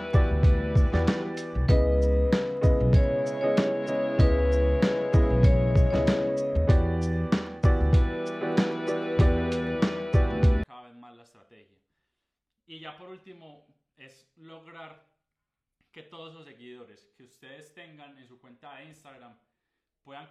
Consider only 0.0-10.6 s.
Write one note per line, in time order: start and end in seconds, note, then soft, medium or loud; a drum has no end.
0.00 1.34 G3 medium
0.00 1.34 E4 medium
0.00 1.34 B4 loud
0.13 0.86 E3 medium
0.13 0.86 B3 medium
0.13 0.86 F#4 medium
0.13 0.86 G4 medium
0.13 0.86 D5 loud
0.13 kick loud
0.13 shaker medium
0.30 0.83 D2 medium
0.43 kick loud
0.43 closed hi-hat medium
0.75 kick medium
0.75 shaker medium
0.92 1.05 E2 medium
0.92 1.63 E3 medium
0.92 1.63 B3 medium
0.92 1.64 F#4 medium
0.92 1.64 G4 medium
0.92 1.64 D5 loud
0.92 snare soft
1.07 snare loud
1.07 closed hi-hat medium
1.37 closed hi-hat medium
1.37 shaker medium
1.55 1.67 C2 medium
1.69 2.22 C#2 loud
1.69 2.56 C#3 loud
1.69 2.56 G#3 medium
1.69 2.56 B3 medium
1.69 2.57 E4 medium
1.69 2.90 B4 loud
1.69 2.57 D#5 loud
1.69 kick loud
1.69 closed hi-hat loud
2.02 shaker medium
2.33 snare loud
2.33 closed hi-hat medium
2.61 3.35 C#3 loud
2.61 3.35 G#3 medium
2.61 3.35 B3 medium
2.61 3.35 E4 medium
2.61 3.36 D#5 loud
2.61 kick loud
2.61 shaker medium
2.81 2.92 B1 medium
2.93 6.34 G#3 medium
2.93 6.34 E4 medium
2.93 6.34 C#5 loud
2.93 3.40 C#5 medium
2.93 kick loud
2.93 closed hi-hat medium
3.26 shaker medium
3.41 3.84 C#3 medium
3.41 3.85 G#3 medium
3.41 3.85 B3 medium
3.41 3.85 E4 medium
3.41 4.14 C#5 medium
3.41 3.85 D#5 loud
3.57 snare loud
3.57 closed hi-hat medium
3.87 4.16 C#3 medium
3.87 4.16 G#3 medium
3.87 4.17 B3 medium
3.87 4.17 E4 medium
3.87 4.17 D#5 medium
3.87 shaker medium
4.17 4.72 C#2 loud
4.17 5.05 C#3 medium
4.17 5.05 G#3 medium
4.17 5.06 B3 medium
4.17 5.06 E4 medium
4.17 5.40 B4 loud
4.17 5.06 D#5 loud
4.17 kick loud
4.17 closed hi-hat medium
4.52 shaker medium
4.82 snare loud
4.82 closed hi-hat medium
5.12 5.85 C#3 medium
5.12 5.85 G#3 medium
5.12 5.86 B3 medium
5.12 5.86 E4 medium
5.12 5.86 D#5 loud
5.12 kick loud
5.12 shaker medium
5.30 5.83 B1 medium
5.43 5.89 C#5 medium
5.43 kick loud
5.43 closed hi-hat medium
5.75 kick medium
5.75 shaker medium
5.90 6.05 C#2 loud
5.90 6.63 C#3 medium
5.90 6.63 G#3 medium
5.90 6.64 B3 medium
5.90 6.64 E4 medium
5.90 6.64 C#5 medium
5.90 6.64 D#5 loud
5.90 snare soft
6.07 snare loud
6.07 closed hi-hat medium
6.37 shaker medium
6.55 6.67 D#2 loud
6.67 7.22 E2 loud
6.67 7.55 E3 medium
6.67 7.55 B3 medium
6.67 7.55 F#4 medium
6.67 7.56 G4 medium
6.67 7.56 D5 loud
6.67 kick loud
6.67 closed hi-hat loud
7.02 shaker medium
7.32 snare loud
7.32 closed hi-hat medium
7.63 8.36 E3 loud
7.63 8.36 B3 medium
7.63 8.36 F#4 medium
7.63 8.36 G4 medium
7.63 8.37 D5 loud
7.63 kick loud
7.63 shaker medium
7.80 7.92 D2 medium
7.93 10.63 G3 medium
7.93 10.63 E4 medium
7.93 10.63 B4 loud
7.93 kick loud
7.93 closed hi-hat medium
8.26 shaker medium
8.40 8.84 E3 loud
8.40 8.84 B3 medium
8.40 8.84 F#4 medium
8.40 8.84 G4 medium
8.40 8.84 D5 medium
8.57 snare loud
8.57 closed hi-hat medium
8.87 9.16 E3 medium
8.87 9.16 B3 medium
8.87 9.17 F#4 medium
8.87 9.17 G4 medium
8.87 9.17 D5 medium
8.87 shaker medium
9.19 9.72 E2 loud
9.19 10.06 E3 loud
9.19 10.06 B3 medium
9.19 10.07 F#4 medium
9.19 10.07 G4 medium
9.19 10.07 D5 loud
9.19 kick loud
9.19 closed hi-hat loud
9.52 closed hi-hat medium
9.52 shaker medium
9.82 snare loud
9.82 closed hi-hat medium
10.13 10.63 E3 medium
10.13 10.63 B3 medium
10.13 10.63 F#4 medium
10.13 10.63 G4 medium
10.13 10.63 D5 loud
10.13 kick loud
10.13 shaker medium
10.30 10.63 D2 medium
10.43 kick loud
10.43 closed hi-hat medium